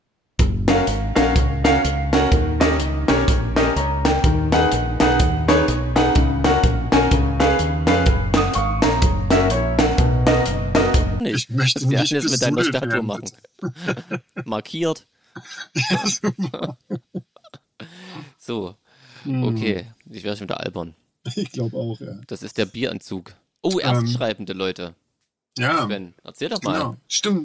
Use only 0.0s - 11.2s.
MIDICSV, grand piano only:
0, 0, Header, 1, 2, 480
1, 0, Start_track
1, 0, Key_signature, 6, "major"
1, 0, Tempo, 479616
1, 394, Time_signature, 4, 2, 24, 8
1, 11209, End_track
2, 0, Start_track
2, 0, Title_t, "Grand piano"
2, 0, Program_c, 0, 0
2, 681, Note_on_c, 0, 77, 78
2, 682, Note_on_c, 0, 66, 62
2, 683, Note_on_c, 0, 70, 64
2, 684, Note_on_c, 0, 61, 75
2, 825, Note_off_c, 0, 77, 0
2, 826, Note_off_c, 0, 61, 0
2, 826, Note_off_c, 0, 66, 0
2, 826, Note_off_c, 0, 70, 0
2, 1156, Note_on_c, 0, 66, 71
2, 1156, Note_on_c, 0, 77, 84
2, 1159, Note_on_c, 0, 61, 77
2, 1160, Note_on_c, 0, 70, 68
2, 1303, Note_off_c, 0, 66, 0
2, 1303, Note_off_c, 0, 77, 0
2, 1305, Note_off_c, 0, 61, 0
2, 1305, Note_off_c, 0, 70, 0
2, 1643, Note_on_c, 0, 70, 64
2, 1644, Note_on_c, 0, 66, 64
2, 1645, Note_on_c, 0, 61, 82
2, 1645, Note_on_c, 0, 77, 90
2, 1787, Note_off_c, 0, 70, 0
2, 1788, Note_off_c, 0, 61, 0
2, 1788, Note_off_c, 0, 66, 0
2, 1788, Note_off_c, 0, 77, 0
2, 2131, Note_on_c, 0, 61, 82
2, 2132, Note_on_c, 0, 66, 68
2, 2133, Note_on_c, 0, 70, 66
2, 2134, Note_on_c, 0, 78, 80
2, 2272, Note_off_c, 0, 61, 0
2, 2272, Note_off_c, 0, 66, 0
2, 2272, Note_off_c, 0, 70, 0
2, 2273, Note_off_c, 0, 78, 0
2, 2315, Note_on_c, 0, 51, 59
2, 2601, Note_on_c, 0, 67, 66
2, 2602, Note_on_c, 0, 61, 77
2, 2602, Note_on_c, 0, 70, 68
2, 2606, Note_on_c, 0, 75, 88
2, 2747, Note_off_c, 0, 61, 0
2, 2747, Note_off_c, 0, 67, 0
2, 2748, Note_off_c, 0, 70, 0
2, 2749, Note_off_c, 0, 75, 0
2, 3044, Note_off_c, 0, 51, 0
2, 3086, Note_on_c, 0, 70, 71
2, 3088, Note_on_c, 0, 67, 73
2, 3090, Note_on_c, 0, 61, 78
2, 3090, Note_on_c, 0, 73, 83
2, 3230, Note_off_c, 0, 70, 0
2, 3231, Note_off_c, 0, 67, 0
2, 3232, Note_off_c, 0, 61, 0
2, 3232, Note_off_c, 0, 73, 0
2, 3566, Note_on_c, 0, 67, 77
2, 3568, Note_on_c, 0, 70, 70
2, 3568, Note_on_c, 0, 75, 93
2, 3570, Note_on_c, 0, 61, 77
2, 3710, Note_off_c, 0, 67, 0
2, 3711, Note_off_c, 0, 70, 0
2, 3711, Note_off_c, 0, 75, 0
2, 3712, Note_off_c, 0, 61, 0
2, 3769, Note_on_c, 0, 82, 57
2, 3774, Note_on_c, 0, 73, 52
2, 4037, Note_off_c, 0, 82, 0
2, 4040, Note_off_c, 0, 73, 0
2, 4058, Note_on_c, 0, 79, 59
2, 4069, Note_on_c, 0, 70, 48
2, 4248, Note_on_c, 0, 51, 65
2, 4509, Note_off_c, 0, 79, 0
2, 4515, Note_off_c, 0, 70, 0
2, 4531, Note_on_c, 0, 78, 86
2, 4533, Note_on_c, 0, 63, 78
2, 4535, Note_on_c, 0, 71, 65
2, 4536, Note_on_c, 0, 68, 68
2, 4672, Note_off_c, 0, 78, 0
2, 4673, Note_off_c, 0, 63, 0
2, 4675, Note_off_c, 0, 68, 0
2, 4675, Note_off_c, 0, 71, 0
2, 4971, Note_off_c, 0, 51, 0
2, 5008, Note_on_c, 0, 68, 73
2, 5011, Note_on_c, 0, 71, 72
2, 5012, Note_on_c, 0, 63, 77
2, 5013, Note_on_c, 0, 78, 84
2, 5151, Note_off_c, 0, 68, 0
2, 5153, Note_off_c, 0, 63, 0
2, 5153, Note_off_c, 0, 71, 0
2, 5153, Note_off_c, 0, 78, 0
2, 5483, Note_on_c, 0, 71, 72
2, 5488, Note_on_c, 0, 73, 89
2, 5489, Note_on_c, 0, 68, 67
2, 5490, Note_on_c, 0, 63, 74
2, 5629, Note_off_c, 0, 71, 0
2, 5631, Note_off_c, 0, 68, 0
2, 5631, Note_off_c, 0, 73, 0
2, 5632, Note_off_c, 0, 63, 0
2, 5960, Note_on_c, 0, 68, 67
2, 5962, Note_on_c, 0, 78, 85
2, 5963, Note_on_c, 0, 63, 80
2, 5963, Note_on_c, 0, 71, 68
2, 6107, Note_off_c, 0, 68, 0
2, 6108, Note_off_c, 0, 63, 0
2, 6108, Note_off_c, 0, 71, 0
2, 6108, Note_off_c, 0, 78, 0
2, 6166, Note_on_c, 0, 49, 62
2, 6448, Note_on_c, 0, 66, 69
2, 6448, Note_on_c, 0, 70, 64
2, 6450, Note_on_c, 0, 78, 81
2, 6452, Note_on_c, 0, 61, 70
2, 6590, Note_off_c, 0, 66, 0
2, 6590, Note_off_c, 0, 70, 0
2, 6592, Note_off_c, 0, 61, 0
2, 6592, Note_off_c, 0, 78, 0
2, 6889, Note_off_c, 0, 49, 0
2, 6932, Note_on_c, 0, 61, 77
2, 6932, Note_on_c, 0, 70, 76
2, 6934, Note_on_c, 0, 66, 62
2, 6934, Note_on_c, 0, 80, 80
2, 7072, Note_off_c, 0, 61, 0
2, 7072, Note_off_c, 0, 70, 0
2, 7073, Note_off_c, 0, 66, 0
2, 7073, Note_off_c, 0, 80, 0
2, 7116, Note_on_c, 0, 49, 68
2, 7402, Note_on_c, 0, 61, 77
2, 7402, Note_on_c, 0, 71, 76
2, 7403, Note_on_c, 0, 77, 81
2, 7404, Note_on_c, 0, 68, 77
2, 7547, Note_off_c, 0, 61, 0
2, 7547, Note_off_c, 0, 71, 0
2, 7547, Note_off_c, 0, 77, 0
2, 7548, Note_off_c, 0, 68, 0
2, 7843, Note_off_c, 0, 49, 0
2, 7880, Note_on_c, 0, 71, 75
2, 7880, Note_on_c, 0, 77, 82
2, 7881, Note_on_c, 0, 68, 66
2, 7884, Note_on_c, 0, 61, 67
2, 8025, Note_off_c, 0, 71, 0
2, 8025, Note_off_c, 0, 77, 0
2, 8026, Note_off_c, 0, 68, 0
2, 8028, Note_off_c, 0, 61, 0
2, 8374, Note_on_c, 0, 87, 56
2, 8376, Note_on_c, 0, 78, 46
2, 8553, Note_off_c, 0, 87, 0
2, 8554, Note_off_c, 0, 78, 0
2, 8558, Note_on_c, 0, 77, 52
2, 8559, Note_on_c, 0, 85, 62
2, 8829, Note_off_c, 0, 77, 0
2, 8829, Note_off_c, 0, 85, 0
2, 8841, Note_on_c, 0, 82, 63
2, 8848, Note_on_c, 0, 73, 50
2, 9297, Note_off_c, 0, 82, 0
2, 9300, Note_off_c, 0, 73, 0
2, 9316, Note_on_c, 0, 61, 69
2, 9316, Note_on_c, 0, 70, 67
2, 9318, Note_on_c, 0, 66, 65
2, 9319, Note_on_c, 0, 76, 79
2, 9462, Note_off_c, 0, 61, 0
2, 9462, Note_off_c, 0, 70, 0
2, 9463, Note_off_c, 0, 66, 0
2, 9463, Note_off_c, 0, 76, 0
2, 9520, Note_on_c, 0, 73, 67
2, 9521, Note_on_c, 0, 64, 58
2, 9789, Note_off_c, 0, 64, 0
2, 9789, Note_off_c, 0, 73, 0
2, 9801, Note_on_c, 0, 78, 60
2, 9808, Note_on_c, 0, 70, 51
2, 9985, Note_on_c, 0, 47, 58
2, 10256, Note_off_c, 0, 78, 0
2, 10259, Note_off_c, 0, 70, 0
2, 10273, Note_on_c, 0, 66, 68
2, 10276, Note_on_c, 0, 59, 70
2, 10278, Note_on_c, 0, 70, 66
2, 10280, Note_on_c, 0, 75, 85
2, 10419, Note_off_c, 0, 66, 0
2, 10421, Note_off_c, 0, 59, 0
2, 10421, Note_off_c, 0, 70, 0
2, 10423, Note_off_c, 0, 75, 0
2, 10713, Note_off_c, 0, 47, 0
2, 10759, Note_on_c, 0, 59, 70
2, 10761, Note_on_c, 0, 70, 71
2, 10763, Note_on_c, 0, 75, 87
2, 10766, Note_on_c, 0, 66, 71
2, 10901, Note_off_c, 0, 59, 0
2, 10902, Note_off_c, 0, 70, 0
2, 10903, Note_off_c, 0, 75, 0
2, 10904, Note_off_c, 0, 66, 0
2, 11209, End_track
0, 0, End_of_file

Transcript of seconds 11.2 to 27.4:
nicht. Ich möchte wir nicht alles mit deiner Statue machen. Markiert. So. Hm. Okay. Ich werde schon wieder albern. Ich glaube auch, ja. Das ist der Bieranzug. Oh, erstschreibende Leute. Ja, Sven, erzähl doch mal. genau. Stimmt,